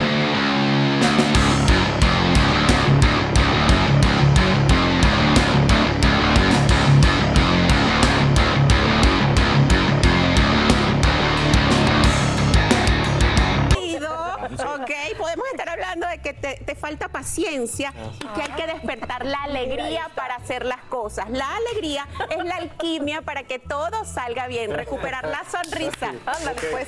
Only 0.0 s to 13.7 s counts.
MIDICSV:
0, 0, Header, 1, 4, 480
1, 0, Start_track
1, 0, Tempo, 334076
1, 22, Time_signature, 4, 2, 24, 8
1, 19755, End_track
2, 0, Start_track
2, 0, Title_t, "Distorted electric guitar"
2, 0, Program_c, 0, 30
2, 41, Note_on_c, 0, 38, 115
2, 505, Note_off_c, 0, 38, 0
2, 519, Note_on_c, 0, 37, 106
2, 1461, Note_off_c, 0, 37, 0
2, 1467, Note_on_c, 0, 38, 93
2, 1939, Note_off_c, 0, 38, 0
2, 1952, Note_on_c, 0, 37, 103
2, 2165, Note_off_c, 0, 37, 0
2, 2182, Note_on_c, 0, 37, 72
2, 2376, Note_off_c, 0, 37, 0
2, 2424, Note_on_c, 0, 42, 108
2, 2658, Note_off_c, 0, 42, 0
2, 2668, Note_on_c, 0, 37, 78
2, 2860, Note_off_c, 0, 37, 0
2, 2910, Note_on_c, 0, 41, 108
2, 3382, Note_off_c, 0, 41, 0
2, 3388, Note_on_c, 0, 37, 107
2, 3621, Note_off_c, 0, 37, 0
2, 3638, Note_on_c, 0, 38, 114
2, 3862, Note_off_c, 0, 38, 0
2, 3868, Note_on_c, 0, 37, 108
2, 4100, Note_off_c, 0, 37, 0
2, 4119, Note_on_c, 0, 37, 73
2, 4306, Note_off_c, 0, 37, 0
2, 4348, Note_on_c, 0, 38, 113
2, 4581, Note_off_c, 0, 38, 0
2, 4587, Note_on_c, 0, 37, 83
2, 4780, Note_off_c, 0, 37, 0
2, 4831, Note_on_c, 0, 37, 112
2, 5058, Note_off_c, 0, 37, 0
2, 5064, Note_on_c, 0, 38, 107
2, 5296, Note_off_c, 0, 38, 0
2, 5302, Note_on_c, 0, 42, 106
2, 5538, Note_off_c, 0, 42, 0
2, 5561, Note_on_c, 0, 37, 83
2, 5747, Note_off_c, 0, 37, 0
2, 5786, Note_on_c, 0, 37, 110
2, 6016, Note_off_c, 0, 37, 0
2, 6033, Note_on_c, 0, 37, 75
2, 6223, Note_off_c, 0, 37, 0
2, 6265, Note_on_c, 0, 42, 109
2, 6500, Note_off_c, 0, 42, 0
2, 6507, Note_on_c, 0, 37, 77
2, 6700, Note_off_c, 0, 37, 0
2, 6758, Note_on_c, 0, 41, 111
2, 7220, Note_off_c, 0, 41, 0
2, 7225, Note_on_c, 0, 37, 108
2, 7456, Note_off_c, 0, 37, 0
2, 7461, Note_on_c, 0, 38, 116
2, 7699, Note_off_c, 0, 38, 0
2, 7704, Note_on_c, 0, 37, 103
2, 7926, Note_off_c, 0, 37, 0
2, 7944, Note_on_c, 0, 37, 75
2, 8139, Note_off_c, 0, 37, 0
2, 8181, Note_on_c, 0, 38, 110
2, 8418, Note_off_c, 0, 38, 0
2, 8428, Note_on_c, 0, 37, 78
2, 8621, Note_off_c, 0, 37, 0
2, 8672, Note_on_c, 0, 37, 102
2, 8904, Note_off_c, 0, 37, 0
2, 8917, Note_on_c, 0, 38, 102
2, 9146, Note_off_c, 0, 38, 0
2, 9167, Note_on_c, 0, 42, 108
2, 9391, Note_off_c, 0, 42, 0
2, 9401, Note_on_c, 0, 37, 81
2, 9587, Note_off_c, 0, 37, 0
2, 9636, Note_on_c, 0, 37, 107
2, 9859, Note_off_c, 0, 37, 0
2, 9877, Note_on_c, 0, 37, 75
2, 10065, Note_off_c, 0, 37, 0
2, 10112, Note_on_c, 0, 42, 109
2, 10343, Note_off_c, 0, 42, 0
2, 10360, Note_on_c, 0, 37, 69
2, 10547, Note_off_c, 0, 37, 0
2, 10599, Note_on_c, 0, 41, 102
2, 11067, Note_off_c, 0, 41, 0
2, 11084, Note_on_c, 0, 37, 106
2, 11302, Note_off_c, 0, 37, 0
2, 11308, Note_on_c, 0, 38, 108
2, 11541, Note_off_c, 0, 38, 0
2, 11554, Note_on_c, 0, 37, 110
2, 11784, Note_off_c, 0, 37, 0
2, 11799, Note_on_c, 0, 37, 69
2, 11986, Note_off_c, 0, 37, 0
2, 12038, Note_on_c, 0, 38, 105
2, 12266, Note_off_c, 0, 38, 0
2, 12287, Note_on_c, 0, 37, 77
2, 12469, Note_off_c, 0, 37, 0
2, 12506, Note_on_c, 0, 37, 118
2, 12740, Note_off_c, 0, 37, 0
2, 12753, Note_on_c, 0, 38, 104
2, 12983, Note_off_c, 0, 38, 0
2, 12991, Note_on_c, 0, 42, 115
2, 13222, Note_off_c, 0, 42, 0
2, 13242, Note_on_c, 0, 37, 78
2, 13427, Note_off_c, 0, 37, 0
2, 13475, Note_on_c, 0, 37, 112
2, 13690, Note_off_c, 0, 37, 0
2, 13707, Note_on_c, 0, 37, 72
2, 13899, Note_off_c, 0, 37, 0
2, 13936, Note_on_c, 0, 42, 104
2, 14174, Note_off_c, 0, 42, 0
2, 14192, Note_on_c, 0, 37, 80
2, 14381, Note_off_c, 0, 37, 0
2, 14416, Note_on_c, 0, 41, 106
2, 14891, Note_off_c, 0, 41, 0
2, 14897, Note_on_c, 0, 37, 109
2, 15134, Note_off_c, 0, 37, 0
2, 15148, Note_on_c, 0, 38, 106
2, 15379, Note_off_c, 0, 38, 0
2, 15390, Note_on_c, 0, 37, 111
2, 15621, Note_off_c, 0, 37, 0
2, 15641, Note_on_c, 0, 37, 72
2, 15825, Note_off_c, 0, 37, 0
2, 15865, Note_on_c, 0, 38, 112
2, 16087, Note_off_c, 0, 38, 0
2, 16105, Note_on_c, 0, 38, 103
2, 16573, Note_off_c, 0, 38, 0
2, 16579, Note_on_c, 0, 37, 96
2, 17055, Note_off_c, 0, 37, 0
2, 17060, Note_on_c, 0, 38, 112
2, 17294, Note_off_c, 0, 38, 0
2, 17300, Note_on_c, 0, 37, 108
2, 17535, Note_off_c, 0, 37, 0
2, 17551, Note_on_c, 0, 37, 77
2, 17740, Note_off_c, 0, 37, 0
2, 17785, Note_on_c, 0, 37, 78
2, 17976, Note_off_c, 0, 37, 0
2, 18034, Note_on_c, 0, 44, 101
2, 18262, Note_off_c, 0, 44, 0
2, 18269, Note_on_c, 0, 37, 101
2, 18499, Note_off_c, 0, 37, 0
2, 18511, Note_on_c, 0, 38, 99
2, 18740, Note_off_c, 0, 38, 0
2, 18755, Note_on_c, 0, 37, 77
2, 18941, Note_off_c, 0, 37, 0
2, 18986, Note_on_c, 0, 37, 116
2, 19217, Note_off_c, 0, 37, 0
2, 19235, Note_on_c, 0, 42, 112
2, 19454, Note_off_c, 0, 42, 0
2, 19460, Note_on_c, 0, 37, 77
2, 19653, Note_off_c, 0, 37, 0
2, 19708, Note_on_c, 0, 37, 112
2, 19755, Note_off_c, 0, 37, 0
2, 19755, End_track
3, 0, Start_track
3, 0, Title_t, "Picked electric bass"
3, 0, Program_c, 1, 34
3, 1936, Note_on_c, 1, 25, 98
3, 2164, Note_off_c, 1, 25, 0
3, 2199, Note_on_c, 1, 25, 85
3, 2407, Note_off_c, 1, 25, 0
3, 2415, Note_on_c, 1, 30, 101
3, 2644, Note_off_c, 1, 30, 0
3, 2664, Note_on_c, 1, 25, 87
3, 2888, Note_off_c, 1, 25, 0
3, 2895, Note_on_c, 1, 29, 91
3, 3347, Note_off_c, 1, 29, 0
3, 3381, Note_on_c, 1, 25, 100
3, 3607, Note_off_c, 1, 25, 0
3, 3622, Note_on_c, 1, 26, 101
3, 3848, Note_off_c, 1, 26, 0
3, 3861, Note_on_c, 1, 25, 106
3, 4088, Note_off_c, 1, 25, 0
3, 4115, Note_on_c, 1, 25, 84
3, 4329, Note_off_c, 1, 25, 0
3, 4338, Note_on_c, 1, 26, 104
3, 4566, Note_off_c, 1, 26, 0
3, 4591, Note_on_c, 1, 25, 77
3, 4810, Note_off_c, 1, 25, 0
3, 4819, Note_on_c, 1, 25, 96
3, 5047, Note_off_c, 1, 25, 0
3, 5074, Note_on_c, 1, 26, 101
3, 5291, Note_off_c, 1, 26, 0
3, 5300, Note_on_c, 1, 30, 94
3, 5527, Note_off_c, 1, 30, 0
3, 5559, Note_on_c, 1, 25, 91
3, 5778, Note_off_c, 1, 25, 0
3, 5790, Note_on_c, 1, 25, 98
3, 6013, Note_off_c, 1, 25, 0
3, 6047, Note_on_c, 1, 25, 89
3, 6255, Note_off_c, 1, 25, 0
3, 6263, Note_on_c, 1, 30, 107
3, 6489, Note_off_c, 1, 30, 0
3, 6518, Note_on_c, 1, 25, 78
3, 6737, Note_off_c, 1, 25, 0
3, 6745, Note_on_c, 1, 29, 87
3, 7194, Note_off_c, 1, 29, 0
3, 7224, Note_on_c, 1, 25, 97
3, 7450, Note_off_c, 1, 25, 0
3, 7464, Note_on_c, 1, 26, 105
3, 7690, Note_off_c, 1, 26, 0
3, 7702, Note_on_c, 1, 25, 106
3, 7929, Note_off_c, 1, 25, 0
3, 7942, Note_on_c, 1, 25, 80
3, 8169, Note_off_c, 1, 25, 0
3, 8178, Note_on_c, 1, 26, 102
3, 8407, Note_off_c, 1, 26, 0
3, 8425, Note_on_c, 1, 25, 87
3, 8650, Note_off_c, 1, 25, 0
3, 8660, Note_on_c, 1, 25, 91
3, 8888, Note_off_c, 1, 25, 0
3, 8909, Note_on_c, 1, 26, 93
3, 9124, Note_off_c, 1, 26, 0
3, 9133, Note_on_c, 1, 30, 92
3, 9364, Note_off_c, 1, 30, 0
3, 9388, Note_on_c, 1, 25, 81
3, 9603, Note_off_c, 1, 25, 0
3, 9612, Note_on_c, 1, 25, 99
3, 9844, Note_off_c, 1, 25, 0
3, 9870, Note_on_c, 1, 25, 92
3, 10084, Note_off_c, 1, 25, 0
3, 10093, Note_on_c, 1, 30, 92
3, 10324, Note_off_c, 1, 30, 0
3, 10336, Note_on_c, 1, 25, 80
3, 10566, Note_off_c, 1, 25, 0
3, 10576, Note_on_c, 1, 29, 99
3, 11029, Note_off_c, 1, 29, 0
3, 11059, Note_on_c, 1, 25, 97
3, 11287, Note_off_c, 1, 25, 0
3, 11313, Note_on_c, 1, 26, 102
3, 11530, Note_off_c, 1, 26, 0
3, 11539, Note_on_c, 1, 25, 96
3, 11767, Note_off_c, 1, 25, 0
3, 11785, Note_on_c, 1, 25, 86
3, 12010, Note_off_c, 1, 25, 0
3, 12018, Note_on_c, 1, 26, 99
3, 12246, Note_off_c, 1, 26, 0
3, 12268, Note_on_c, 1, 25, 88
3, 12486, Note_off_c, 1, 25, 0
3, 12495, Note_on_c, 1, 25, 99
3, 12724, Note_off_c, 1, 25, 0
3, 12753, Note_on_c, 1, 26, 108
3, 12969, Note_off_c, 1, 26, 0
3, 12978, Note_on_c, 1, 30, 94
3, 13205, Note_off_c, 1, 30, 0
3, 13228, Note_on_c, 1, 25, 94
3, 13451, Note_off_c, 1, 25, 0
3, 13458, Note_on_c, 1, 25, 95
3, 13686, Note_off_c, 1, 25, 0
3, 13709, Note_on_c, 1, 25, 84
3, 13931, Note_off_c, 1, 25, 0
3, 13939, Note_on_c, 1, 30, 98
3, 14166, Note_off_c, 1, 30, 0
3, 14190, Note_on_c, 1, 25, 87
3, 14412, Note_off_c, 1, 25, 0
3, 14420, Note_on_c, 1, 29, 86
3, 14869, Note_off_c, 1, 29, 0
3, 14896, Note_on_c, 1, 25, 100
3, 15124, Note_off_c, 1, 25, 0
3, 15136, Note_on_c, 1, 26, 99
3, 15364, Note_off_c, 1, 26, 0
3, 15375, Note_on_c, 1, 25, 106
3, 15603, Note_off_c, 1, 25, 0
3, 15622, Note_on_c, 1, 25, 84
3, 15847, Note_off_c, 1, 25, 0
3, 15854, Note_on_c, 1, 26, 98
3, 16077, Note_off_c, 1, 26, 0
3, 16085, Note_on_c, 1, 26, 95
3, 16541, Note_off_c, 1, 26, 0
3, 16572, Note_on_c, 1, 25, 92
3, 17024, Note_off_c, 1, 25, 0
3, 17055, Note_on_c, 1, 26, 103
3, 17283, Note_off_c, 1, 26, 0
3, 17293, Note_on_c, 1, 25, 102
3, 17522, Note_off_c, 1, 25, 0
3, 17549, Note_on_c, 1, 25, 86
3, 17770, Note_off_c, 1, 25, 0
3, 17782, Note_on_c, 1, 25, 87
3, 18006, Note_off_c, 1, 25, 0
3, 18014, Note_on_c, 1, 32, 87
3, 18241, Note_off_c, 1, 32, 0
3, 18269, Note_on_c, 1, 25, 92
3, 18490, Note_off_c, 1, 25, 0
3, 18496, Note_on_c, 1, 26, 99
3, 18723, Note_off_c, 1, 26, 0
3, 18754, Note_on_c, 1, 25, 81
3, 18966, Note_off_c, 1, 25, 0
3, 18974, Note_on_c, 1, 25, 97
3, 19201, Note_off_c, 1, 25, 0
3, 19212, Note_on_c, 1, 30, 103
3, 19440, Note_off_c, 1, 30, 0
3, 19456, Note_on_c, 1, 25, 89
3, 19682, Note_off_c, 1, 25, 0
3, 19692, Note_on_c, 1, 25, 97
3, 19755, Note_off_c, 1, 25, 0
3, 19755, End_track
4, 0, Start_track
4, 0, Title_t, "Drums"
4, 1459, Note_on_c, 9, 38, 67
4, 1602, Note_off_c, 9, 38, 0
4, 1703, Note_on_c, 9, 38, 89
4, 1847, Note_off_c, 9, 38, 0
4, 1934, Note_on_c, 9, 49, 127
4, 1934, Note_on_c, 9, 57, 71
4, 1937, Note_on_c, 9, 36, 123
4, 2077, Note_off_c, 9, 49, 0
4, 2077, Note_off_c, 9, 57, 0
4, 2081, Note_off_c, 9, 36, 0
4, 2413, Note_on_c, 9, 57, 79
4, 2416, Note_on_c, 9, 36, 126
4, 2556, Note_off_c, 9, 57, 0
4, 2560, Note_off_c, 9, 36, 0
4, 2897, Note_on_c, 9, 57, 68
4, 2898, Note_on_c, 9, 36, 111
4, 3041, Note_off_c, 9, 57, 0
4, 3042, Note_off_c, 9, 36, 0
4, 3381, Note_on_c, 9, 36, 112
4, 3383, Note_on_c, 9, 57, 71
4, 3524, Note_off_c, 9, 36, 0
4, 3527, Note_off_c, 9, 57, 0
4, 3862, Note_on_c, 9, 36, 122
4, 3865, Note_on_c, 9, 57, 66
4, 3868, Note_on_c, 9, 38, 124
4, 4006, Note_off_c, 9, 36, 0
4, 4009, Note_off_c, 9, 57, 0
4, 4011, Note_off_c, 9, 38, 0
4, 4342, Note_on_c, 9, 36, 118
4, 4343, Note_on_c, 9, 57, 70
4, 4486, Note_off_c, 9, 36, 0
4, 4487, Note_off_c, 9, 57, 0
4, 4822, Note_on_c, 9, 36, 120
4, 4823, Note_on_c, 9, 57, 63
4, 4966, Note_off_c, 9, 36, 0
4, 4967, Note_off_c, 9, 57, 0
4, 5300, Note_on_c, 9, 57, 73
4, 5303, Note_on_c, 9, 36, 118
4, 5443, Note_off_c, 9, 57, 0
4, 5447, Note_off_c, 9, 36, 0
4, 5786, Note_on_c, 9, 36, 121
4, 5787, Note_on_c, 9, 57, 73
4, 5929, Note_off_c, 9, 36, 0
4, 5931, Note_off_c, 9, 57, 0
4, 6265, Note_on_c, 9, 36, 124
4, 6265, Note_on_c, 9, 57, 74
4, 6409, Note_off_c, 9, 36, 0
4, 6409, Note_off_c, 9, 57, 0
4, 6739, Note_on_c, 9, 57, 70
4, 6744, Note_on_c, 9, 36, 112
4, 6883, Note_off_c, 9, 57, 0
4, 6888, Note_off_c, 9, 36, 0
4, 7220, Note_on_c, 9, 57, 69
4, 7225, Note_on_c, 9, 36, 112
4, 7364, Note_off_c, 9, 57, 0
4, 7368, Note_off_c, 9, 36, 0
4, 7702, Note_on_c, 9, 57, 71
4, 7703, Note_on_c, 9, 36, 112
4, 7705, Note_on_c, 9, 38, 122
4, 7846, Note_off_c, 9, 57, 0
4, 7847, Note_off_c, 9, 36, 0
4, 7849, Note_off_c, 9, 38, 0
4, 8178, Note_on_c, 9, 57, 70
4, 8180, Note_on_c, 9, 36, 112
4, 8321, Note_off_c, 9, 57, 0
4, 8324, Note_off_c, 9, 36, 0
4, 8658, Note_on_c, 9, 57, 62
4, 8659, Note_on_c, 9, 36, 113
4, 8801, Note_off_c, 9, 57, 0
4, 8803, Note_off_c, 9, 36, 0
4, 9131, Note_on_c, 9, 57, 70
4, 9136, Note_on_c, 9, 36, 115
4, 9274, Note_off_c, 9, 57, 0
4, 9280, Note_off_c, 9, 36, 0
4, 9378, Note_on_c, 9, 38, 63
4, 9521, Note_off_c, 9, 38, 0
4, 9612, Note_on_c, 9, 55, 90
4, 9612, Note_on_c, 9, 57, 65
4, 9614, Note_on_c, 9, 36, 115
4, 9756, Note_off_c, 9, 55, 0
4, 9756, Note_off_c, 9, 57, 0
4, 9758, Note_off_c, 9, 36, 0
4, 10096, Note_on_c, 9, 57, 78
4, 10097, Note_on_c, 9, 36, 120
4, 10240, Note_off_c, 9, 36, 0
4, 10240, Note_off_c, 9, 57, 0
4, 10575, Note_on_c, 9, 36, 109
4, 10575, Note_on_c, 9, 57, 69
4, 10719, Note_off_c, 9, 36, 0
4, 10719, Note_off_c, 9, 57, 0
4, 11056, Note_on_c, 9, 57, 79
4, 11057, Note_on_c, 9, 36, 119
4, 11200, Note_off_c, 9, 57, 0
4, 11201, Note_off_c, 9, 36, 0
4, 11533, Note_on_c, 9, 57, 74
4, 11536, Note_on_c, 9, 38, 123
4, 11537, Note_on_c, 9, 36, 112
4, 11677, Note_off_c, 9, 57, 0
4, 11679, Note_off_c, 9, 38, 0
4, 11681, Note_off_c, 9, 36, 0
4, 12016, Note_on_c, 9, 57, 67
4, 12017, Note_on_c, 9, 36, 121
4, 12160, Note_off_c, 9, 36, 0
4, 12160, Note_off_c, 9, 57, 0
4, 12492, Note_on_c, 9, 57, 70
4, 12498, Note_on_c, 9, 36, 121
4, 12636, Note_off_c, 9, 57, 0
4, 12641, Note_off_c, 9, 36, 0
4, 12979, Note_on_c, 9, 36, 118
4, 12981, Note_on_c, 9, 57, 67
4, 13123, Note_off_c, 9, 36, 0
4, 13125, Note_off_c, 9, 57, 0
4, 13456, Note_on_c, 9, 57, 66
4, 13458, Note_on_c, 9, 36, 112
4, 13600, Note_off_c, 9, 57, 0
4, 13602, Note_off_c, 9, 36, 0
4, 13938, Note_on_c, 9, 36, 127
4, 13939, Note_on_c, 9, 57, 70
4, 14082, Note_off_c, 9, 36, 0
4, 14082, Note_off_c, 9, 57, 0
4, 14418, Note_on_c, 9, 36, 114
4, 14419, Note_on_c, 9, 57, 71
4, 14562, Note_off_c, 9, 36, 0
4, 14562, Note_off_c, 9, 57, 0
4, 14896, Note_on_c, 9, 36, 122
4, 14901, Note_on_c, 9, 57, 69
4, 15040, Note_off_c, 9, 36, 0
4, 15045, Note_off_c, 9, 57, 0
4, 15367, Note_on_c, 9, 57, 68
4, 15370, Note_on_c, 9, 38, 127
4, 15373, Note_on_c, 9, 36, 115
4, 15511, Note_off_c, 9, 57, 0
4, 15514, Note_off_c, 9, 38, 0
4, 15517, Note_off_c, 9, 36, 0
4, 15849, Note_on_c, 9, 57, 76
4, 15853, Note_on_c, 9, 36, 127
4, 15993, Note_off_c, 9, 57, 0
4, 15996, Note_off_c, 9, 36, 0
4, 16337, Note_on_c, 9, 57, 64
4, 16480, Note_off_c, 9, 57, 0
4, 16576, Note_on_c, 9, 36, 109
4, 16720, Note_off_c, 9, 36, 0
4, 16819, Note_on_c, 9, 38, 73
4, 16963, Note_off_c, 9, 38, 0
4, 17056, Note_on_c, 9, 43, 92
4, 17200, Note_off_c, 9, 43, 0
4, 17296, Note_on_c, 9, 36, 113
4, 17297, Note_on_c, 9, 49, 127
4, 17297, Note_on_c, 9, 52, 66
4, 17439, Note_off_c, 9, 36, 0
4, 17441, Note_off_c, 9, 49, 0
4, 17441, Note_off_c, 9, 52, 0
4, 17774, Note_on_c, 9, 52, 74
4, 17918, Note_off_c, 9, 52, 0
4, 18015, Note_on_c, 9, 36, 107
4, 18159, Note_off_c, 9, 36, 0
4, 18257, Note_on_c, 9, 52, 74
4, 18259, Note_on_c, 9, 38, 124
4, 18400, Note_off_c, 9, 52, 0
4, 18403, Note_off_c, 9, 38, 0
4, 18497, Note_on_c, 9, 36, 111
4, 18641, Note_off_c, 9, 36, 0
4, 18736, Note_on_c, 9, 52, 71
4, 18880, Note_off_c, 9, 52, 0
4, 18976, Note_on_c, 9, 36, 110
4, 19119, Note_off_c, 9, 36, 0
4, 19212, Note_on_c, 9, 52, 69
4, 19216, Note_on_c, 9, 36, 117
4, 19356, Note_off_c, 9, 52, 0
4, 19359, Note_off_c, 9, 36, 0
4, 19693, Note_on_c, 9, 52, 76
4, 19695, Note_on_c, 9, 36, 127
4, 19755, Note_off_c, 9, 36, 0
4, 19755, Note_off_c, 9, 52, 0
4, 19755, End_track
0, 0, End_of_file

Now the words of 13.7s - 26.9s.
decidido, ok, podemos estar hablando de que te, te falta paciencia y que hay que despertar la alegría para hacer las cosas. La alegría es la alquimia para que todo salga bien, recuperar la sonrisa. Ándale, pues.